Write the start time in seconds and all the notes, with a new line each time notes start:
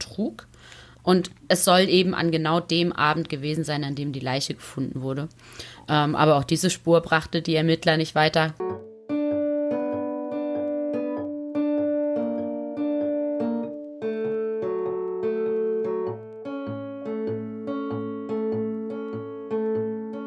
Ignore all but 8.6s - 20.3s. Already playing: A3
8.70 G2
9.09 D4
9.31 G2
9.71 B3
9.92 G2
10.31 D4
10.55 G2
10.93 B3
11.17 G2
11.55 D4
11.78 G2
12.16 A#3
12.38 G2
12.77 D4
13.01 G2
13.40 A#3
13.63 D2
14.02 A3
14.24 D2
14.62 F#3
14.86 D2
15.23 A3
15.46 D2
15.84 F#3
16.07 A2
16.45 C#4
16.67 A2
17.05 A3
17.27 A2
17.67 C#4
17.90 A2
18.29 A3
18.52 A2
18.90 C#4
19.13 A2
19.51 A3
19.75 A2
20.13 C#4